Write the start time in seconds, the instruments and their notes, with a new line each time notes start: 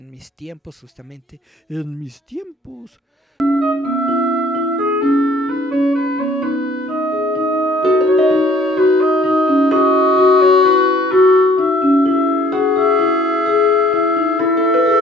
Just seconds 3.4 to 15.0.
Already playing: oboe E5
3.40 marimba C#4
3.61 oboe D#5
3.84 marimba B3, oboe E5
4.08 marimba E4
4.55 marimba E4
4.78 marimba G#4, oboe G#4
5.01 marimba C#4, oboe A4
5.48 marimba D#4, oboe B4
5.71 marimba C#4, oboe C#5
5.95 oboe B4
6.18 marimba B3, oboe C#5
6.42 marimba D#4, oboe B4
6.89 marimba D#4, oboe D#5
7.12 marimba G#4
7.35 marimba D#4, clarinet D#4, oboe D#5
7.83 marimba F#4, five-string banjo A4
8.01 five-string banjo C#5
8.07 marimba F#4, oboe C#5
8.18 five-string banjo D#5
8.30 marimba D#4
8.77 marimba F#4, oboe B4
9.01 oboe D#5
9.24 marimba D#4, oboe D#5
9.48 marimba C#4
9.71 marimba E4, clarinet F#4, five-string banjo G#4, oboe D#5
10.18 marimba F#4
10.41 marimba F#4, oboe C#5
10.64 marimba E4, oboe B4
11.11 marimba F#4, clarinet F#4, oboe A4
11.58 marimba D#4, oboe E5
11.82 marimba C#4
12.05 marimba E4, clarinet G#4, oboe E5
12.52 five-string banjo F#4, marimba G#4
12.76 marimba G#4, oboe E5
12.99 marimba E4
13.24 oboe E5
13.46 marimba G#4
13.93 marimba E4, oboe E5
14.16 marimba D#4
14.39 marimba E4, five-string banjo E4, clarinet A4, oboe E5
14.57 five-string banjo A4
14.74 five-string banjo B4
14.86 marimba G#4